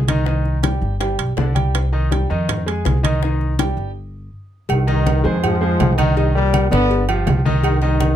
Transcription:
Already playing: upright bass C2
0.08 grand piano D#3 D#4 D#5, high conga, high timbale
0.26 grand piano D#3 D#4 D#5, high bongo, high conga
0.45 high bongo, high conga
0.63 grand piano G3 G4 G5, high bongo, high conga, high timbale
0.81 upright bass G1, high bongo, high conga
1.00 grand piano G3 G4 G5, high bongo, high conga, high timbale
1.19 upright bass B1, high conga, high timbale
1.37 upright bass C2, grand piano D3 D4 D5, high bongo, low bongo, high conga, low timbale
1.55 grand piano G3 G4 G5, high bongo, high conga, high timbale
1.74 high bongo, high conga, high timbale
1.93 grand piano D#3 D#4 D#5, high conga
2.11 grand piano G3 G4 G5, high bongo, high conga, high timbale
2.30 upright bass F2, grand piano D#3 D#4 D#5, high conga
2.49 high bongo, high conga, low conga, high timbale
2.66 grand piano G#3 G#4 G#5, high conga, high timbale
2.85 upright bass C2, high bongo, low bongo, high conga, high timbale
3.03 grand piano D#3 D#4 D#5, high conga, high timbale
3.22 grand piano D#3 D#4 D#5, high bongo, high conga
3.41 high bongo, high conga
3.59 grand piano G3 G4 G5, high bongo, high conga, high timbale
3.77 upright bass G1, high bongo, high conga
4.69 upright bass C2, trombone section G2 D#3, cowbell, high conga, low agogo
4.87 trombone section G2 D#3, grand piano D#3 D#4 D#5, cowbell, high conga
5.06 cowbell, high conga, low timbale, low agogo
5.24 upright bass F2, grand piano G#3 G#4 C5, high conga
5.42 trombone section G#2 F3, cowbell, high conga, low conga, low agogo
5.61 grand piano G#3 G#4 C5, high conga
5.80 upright bass C2, cowbell, high conga, low timbale, low agogo
5.97 trombone section G2 D#3, grand piano D#3 D#4 D#5, cowbell, high conga, low agogo
6.17 grand piano D#3 D#4 D#5, cowbell, high conga
6.34 trombone section A#2 G3, grand piano G3 G4 A#4, high conga
6.54 cowbell, high conga, low timbale, low agogo
6.70 upright bass G1, grand piano D3 D4 D5, trombone section D3 B3, high conga, low agogo
6.91 cowbell, high conga
7.09 grand piano F3 F4 G4, high conga, low agogo
7.26 upright bass C2, cowbell, high conga, low timbale, low agogo
7.45 grand piano D#3 D#4 D#5, high conga
7.63 trombone section G2 D#3, cowbell, low agogo
7.81 trombone section G2 D#3, grand piano D#3 D#4 D#5, cowbell, high conga
8.00 cowbell, high conga, low timbale, low agogo

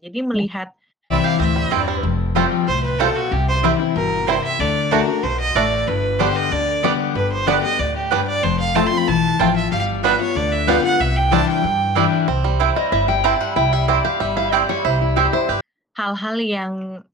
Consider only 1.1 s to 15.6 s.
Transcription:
Already playing: steel-string acoustic guitar C3 E3 G3 C4, five-string banjo G3 C4 E4, fiddle E5
1.10 steel-string acoustic guitar E4
1.24 five-string banjo G4, fiddle F5
1.39 upright bass D2, steel-string acoustic guitar A2, five-string banjo C4, fiddle E5
1.56 five-string banjo G3
1.71 upright bass E2, steel-string acoustic guitar G2, mandolin C4 E4 C5 G5, five-string banjo C4
1.88 five-string banjo G3
2.03 upright bass F1, steel-string acoustic guitar F2
2.35 steel-string acoustic guitar F3 G3 C4 G4, five-string banjo G3 C4 F4, mandolin A3 F4 C5 G5
2.68 upright bass C2, steel-string acoustic guitar A2, fiddle C5
2.83 fiddle B4
2.99 steel-string acoustic guitar B2, five-string banjo G3 C4 F4, mandolin A3 F4 C5 G5, fiddle A4
3.16 fiddle F#4
3.31 upright bass C2, steel-string acoustic guitar C3, fiddle G4
3.48 fiddle C5
3.63 steel-string acoustic guitar E3 G3 C4 E4, five-string banjo G3 C4 E4, mandolin C4 E4 C5 G5
3.79 steel-string acoustic guitar C4 E4
3.96 upright bass G1, steel-string acoustic guitar B2, fiddle A#4
4.27 steel-string acoustic guitar C3, five-string banjo G3 C4 E4, mandolin C4 E4 C5 G5, fiddle C5
4.44 fiddle E5
4.59 upright bass D2, steel-string acoustic guitar D3, fiddle D5
4.91 steel-string acoustic guitar D3 A3 D4 F#4, mandolin A3 F#4 D5 A5, five-string banjo A3 D4, fiddle A#4
5.07 steel-string acoustic guitar D4 F#4
5.23 upright bass B1, steel-string acoustic guitar B2, fiddle C5
5.40 fiddle D#5
5.55 upright bass A1, steel-string acoustic guitar A2, mandolin A3 F#4 D5 A5, five-string banjo A3 D4, fiddle D5
5.88 upright bass G1, steel-string acoustic guitar G2, fiddle B4
6.19 steel-string acoustic guitar D3 G3 B3 G4, five-string banjo G3 B3 D4, mandolin B3 G4 D5 G5, fiddle C5
6.36 fiddle D#5
6.51 upright bass D2, steel-string acoustic guitar D3, fiddle D5
6.83 steel-string acoustic guitar D3 G3 B3 G4, five-string banjo G3 B3 D4, mandolin B3 G4 D5 G5
7.15 upright bass G1, steel-string acoustic guitar G2, fiddle B4
7.32 fiddle C5
7.46 steel-string acoustic guitar D3 G3 B3 G4, five-string banjo G3 B3 D4, mandolin B3 G4 D5 G5, fiddle D5
7.62 steel-string acoustic guitar B3 G4, fiddle D#5
7.79 upright bass D2, steel-string acoustic guitar A2, fiddle D5
7.96 fiddle G4
8.11 steel-string acoustic guitar G2, five-string banjo G3 B3 D4, mandolin B3 G4 D5 G5, fiddle B4
8.28 fiddle D5
8.43 upright bass F1, steel-string acoustic guitar F2, fiddle C5
8.60 fiddle F5
8.75 steel-string acoustic guitar F3 A3 C4 F4, five-string banjo A3 C4 F4, mandolin C4 F4 C5 A5, fiddle A5
8.87 fiddle C6
8.91 steel-string acoustic guitar C4 F4
8.98 fiddle B5
9.07 upright bass B1, steel-string acoustic guitar E3, fiddle A5
9.39 upright bass A1, steel-string acoustic guitar F3, five-string banjo A3 C4 F4, mandolin C4 F4 C5 A5, fiddle G5
9.56 fiddle E5
9.72 upright bass G1, steel-string acoustic guitar G3, fiddle F5
10.03 steel-string acoustic guitar G3 B3 F4, five-string banjo G3 B3 D4, mandolin B3 F4 B4 G5, fiddle E5
10.19 steel-string acoustic guitar B3 F4, fiddle C#5
10.35 upright bass D2, steel-string acoustic guitar D3, fiddle D5
10.52 fiddle E5
10.67 steel-string acoustic guitar G3 B3 F4, five-string banjo G3 B3 D4, mandolin B3 F4 B4 G5, fiddle F5
10.83 steel-string acoustic guitar B3 F4, fiddle F#5
10.99 upright bass C2, steel-string acoustic guitar C3, fiddle E5
11.16 fiddle G5
11.31 steel-string acoustic guitar E3 G3 D4 E4, five-string banjo G3 C4 D4, mandolin C4 E4 D5 G5, fiddle A5
11.49 fiddle G5
11.64 upright bass G2, steel-string acoustic guitar G2
11.95 steel-string acoustic guitar E3 G3 D4 E4, five-string banjo G3 C4 D4, mandolin C4 E4 D5 G5
12.28 upright bass C2, five-string banjo C4
12.44 five-string banjo G3
12.60 mandolin C4 E4 C5 G5, five-string banjo E4
12.76 five-string banjo G3, steel-string acoustic guitar D#5
12.92 upright bass G1, five-string banjo E4, steel-string acoustic guitar E5
13.08 five-string banjo G3, steel-string acoustic guitar G5
13.24 mandolin C4 E4 C5 G5, five-string banjo E4, steel-string acoustic guitar A5
13.40 five-string banjo G3, steel-string acoustic guitar F#5
13.56 upright bass C2, five-string banjo E4, steel-string acoustic guitar G5
13.72 five-string banjo G3, steel-string acoustic guitar E5
13.88 mandolin C4 E4 C5 G5, five-string banjo E4, steel-string acoustic guitar D5
14.05 five-string banjo G4, steel-string acoustic guitar F5
14.20 upright bass G1, five-string banjo G3, steel-string acoustic guitar E5
14.37 five-string banjo E4, steel-string acoustic guitar F5
14.52 mandolin C4 E4 C5 G5, five-string banjo G4, steel-string acoustic guitar D5
14.69 five-string banjo G3, steel-string acoustic guitar C#5
14.85 upright bass C2, five-string banjo E4, steel-string acoustic guitar C5
15.01 steel-string acoustic guitar E4
15.16 mandolin C4 E4 C5 G5, steel-string acoustic guitar G4, five-string banjo G4
15.33 five-string banjo E4, steel-string acoustic guitar C5
15.49 upright bass G1, five-string banjo G4, steel-string acoustic guitar B4

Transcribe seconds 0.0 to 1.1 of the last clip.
Jadi melihat